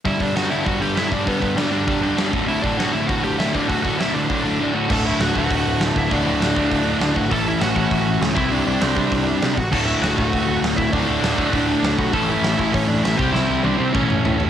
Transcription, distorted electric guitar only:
\new Staff \with { instrumentName = "Distorted electric guitar" } { \clef bass \time 4/4 \key d \major \tempo 4 = 199 <g, d g>8 <g, d g>8 <g, d g>8 <g, d g>8 <g, d g>8 <g, d g>8 <g, d g>8 <g, d g>8 | <g, d g>8 <g, d g>8 <g, d g>8 <g, d g>8 <g, d g>8 <g, d g>8 <g, d g>8 <d, a, d>8 | <d, a, d>8 <d, a, d>8 <d, a, d>8 <d, a, d>8 <d, a, d>8 <d, a, d>8 <d, a, d>8 <d, a, d>8 | <d, a, d>8 <d, a, d>8 <d, a, d>8 <d, a, d>8 <d, a, d>8 <d, a, d>8 <d, a, d>8 <d, a, d>8 |
<d, a, d>1 | <d, a, d>1 | <a, e a>2.~ <a, e a>8 <c g c'>8~ | <c g c'>2.~ <c g c'>8 r8 |
<d, a, d>1 | <d, a, d>1 | <a, e a>2.~ <a, e a>8 <c g c'>8~ | <c g c'>2 <a, e a>2 | }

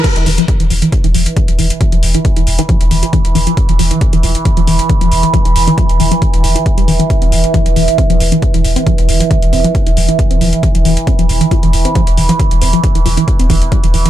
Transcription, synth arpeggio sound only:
\new Staff \with { instrumentName = "Synth arpeggio sound" } { \clef bass \time 4/4 \key c \major \tempo 4 = 136 e16 r16 e16 f16 r16 e16 f16 e16 r16 e16 f16 r16 e16 f16 e16 r16 | e16 f16 r16 e16 f16 e16 r16 e16 f16 r16 e16 f16 e16 r16 e16 f16 | r16 e16 f16 e16 r16 e16 f16 r16 e16 f16 e16 r16 e16 f16 r16 e16 | f16 e16 r16 e16 f16 r16 e16 f16 e16 r16 e16 e16 r16 g16 e16 e16 |
r16 c'16 f16 r16 e16 f16 e16 r16 c'16 f16 r16 e16 f16 e16 r16 c'16 | f16 r16 e16 f16 e16 r16 c'16 f16 r16 e16 f16 e16 r16 c'16 f16 r16 | e16 f16 e16 r16 c'16 f16 r16 e16 f16 e16 r16 c'16 f16 r16 e16 f16 | e16 r16 c'16 f16 r16 e16 f16 e16 r16 c'16 e16 r16 g16 e16 e16 e16 | }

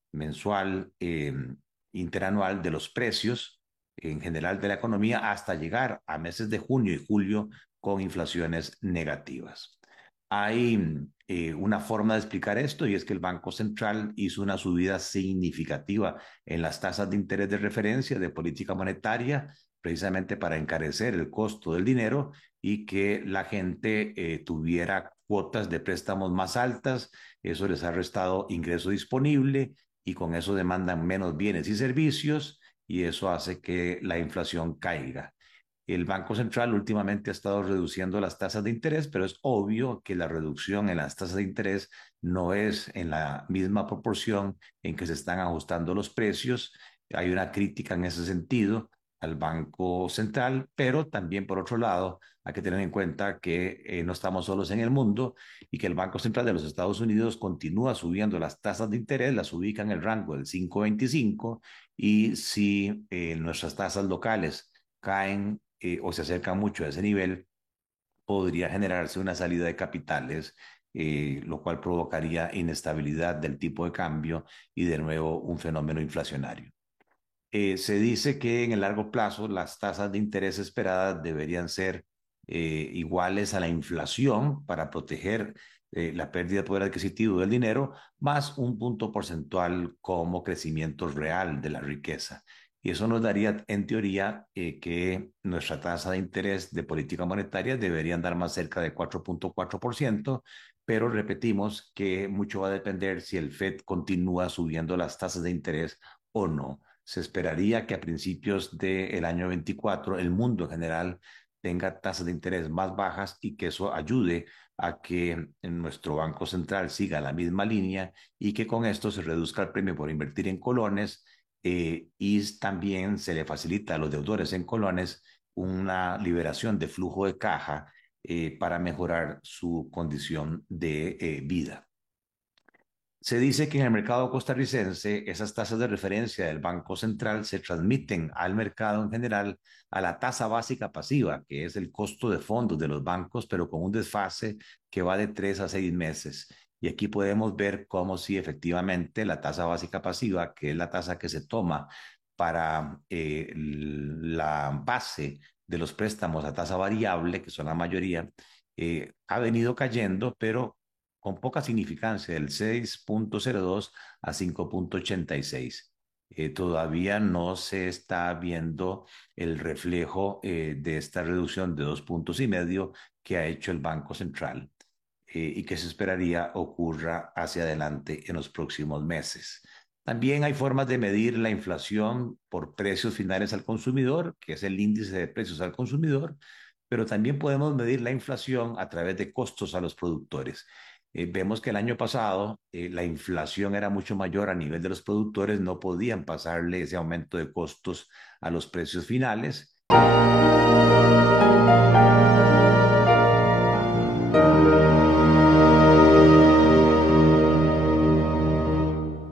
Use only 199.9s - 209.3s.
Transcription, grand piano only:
<<
  \new Staff \with { instrumentName = "Grand piano" } { \time 4/4 \key ees \major \tempo 4 = 48 <bes' g'' bes''>4. <aes' aes''>16 <f' f''>16 <g' g''>4 <f' d'' f''>4 | <ees, ees g ees' bes' ees''>1 | }
  \new Staff \with { instrumentName = "Grand piano" } { \time 4/4 \key ees \major bes,8 ees'8 bes'8 g8 bes,8 d'8 bes'8 aes8 | r1 | }
>>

